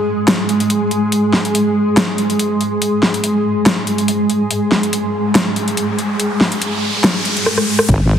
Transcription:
Already playing: G#3
0.28 snare, closed hi-hat
0.49 closed hi-hat
0.60 closed hi-hat
0.70 closed hi-hat
0.91 closed hi-hat
1.12 closed hi-hat
1.33 snare
1.45 closed hi-hat
1.55 closed hi-hat
1.97 snare, closed hi-hat
2.18 closed hi-hat
2.30 closed hi-hat
2.39 closed hi-hat
2.61 closed hi-hat
2.82 closed hi-hat
3.03 snare
3.14 closed hi-hat
3.24 closed hi-hat
3.66 snare, closed hi-hat
3.87 closed hi-hat
3.98 closed hi-hat
4.08 closed hi-hat
4.30 closed hi-hat
4.50 closed hi-hat, riser
4.72 snare
4.83 closed hi-hat
4.93 closed hi-hat
5.35 snare, closed hi-hat
5.56 closed hi-hat
5.68 closed hi-hat
5.77 closed hi-hat
5.99 closed hi-hat
6.20 closed hi-hat
6.41 snare
6.52 closed hi-hat
6.62 closed hi-hat
7.04 snare, closed hi-hat
7.25 closed hi-hat
7.37 closed hi-hat
7.46 cross-stick
7.58 cross-stick
7.79 cross-stick
7.89 G#1 G#3, kick, closed hi-hat

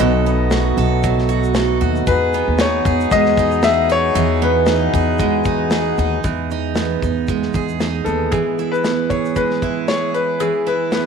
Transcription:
Already playing: F#3 A3 B3 D#4 F#4 D#5
0.00 B1 B2 A4, shaker
0.26 B3, shaker
0.51 F#4, snare, shaker
0.77 B1 A4, shaker
1.03 F#3, kick, shaker
1.18 snare
1.29 F#4, shaker
1.44 shaker
1.55 A4, snare, shaker
1.81 D#2 F#4, shaker
1.96 shaker
2.07 E2 G#3 B3 F#4 G#4 B4, kick, shaker
2.33 B3, shaker
2.48 D#2
2.58 D#4 C#5, snare, shaker
2.85 E2 G#4, kick, shaker
3.00 shaker
3.11 E2 G#3 D#5, kick, shaker
3.26 snare
3.37 D#4, kick, shaker
3.51 shaker
3.63 G#4 E5, snare, shaker
3.89 D#4 C#5, shaker
4.15 E2 E3 G#4, shaker
4.42 B3 B4, shaker
4.66 D#4, snare, shaker
4.94 E2 G#4, kick, shaker
5.19 G#3, kick, shaker
5.44 D#4, kick, shaker
5.71 G#4, snare, shaker
5.97 D#2 D#4, shaker
6.24 E2 E3, kick, shaker
6.50 D#4, shaker
6.75 B3, snare, shaker
7.02 E2 D#4, kick, shaker
7.28 G#3, kick, shaker
7.42 snare
7.53 E2 G#4, kick, shaker
7.69 shaker
7.80 D#4, snare, shaker
8.05 D#2 B3 A4, shaker
8.31 E3 G#4, kick, shaker
8.59 E4, shaker
8.72 B4, shaker
8.84 B3, snare, shaker
9.10 G#4 C#5, kick, shaker
9.25 shaker
9.36 G#3 B4, kick, shaker
9.50 snare
9.62 E4, kick, shaker
9.88 G#4 C#5, snare, shaker
10.14 E4 B4, shaker
10.40 E3 G#4, shaker
10.67 E4 B4, shaker
10.92 B3 B4, snare, shaker

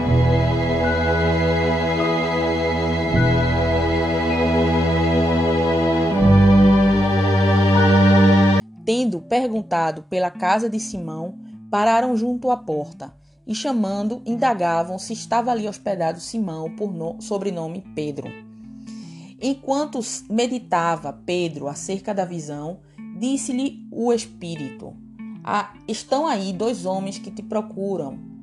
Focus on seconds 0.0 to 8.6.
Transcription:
0.05 E1 E2 G#4 B4 E5 B6 C7
0.83 F#6
2.00 D#6
3.13 E1 E2 G#4 B4 E5 F#6
4.30 D#7
6.21 G1 G2 G4 D5 G6 A6
6.98 A#4
7.75 A#5 F#6 A#6

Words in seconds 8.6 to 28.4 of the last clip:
tendo perguntado pela casa de Simão, pararam junto à porta e, chamando, indagavam se estava ali hospedado Simão, por no, sobrenome Pedro. Enquanto meditava Pedro acerca da visão, disse-lhe o Espírito: ah, Estão aí dois homens que te procuram.